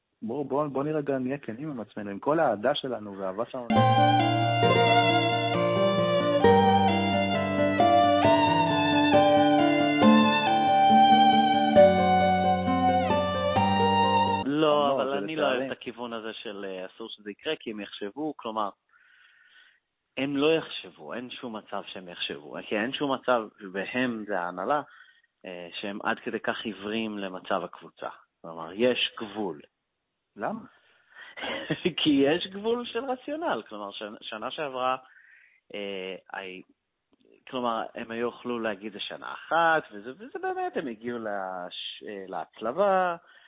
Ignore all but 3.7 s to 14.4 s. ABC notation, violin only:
X:1
M:3/4
L:1/8
Q:1/4=67
K:Dm
V:1 name="Violin"
g f3 d2 | g f e d b a | g f a g3 | [K:Dphr] ^f2 f d b2 |]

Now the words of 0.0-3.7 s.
בואו בוא, בוא נרגע נהיה כנים עם עצמנו, עם כל האהדה שלנו והאהבה שלנו.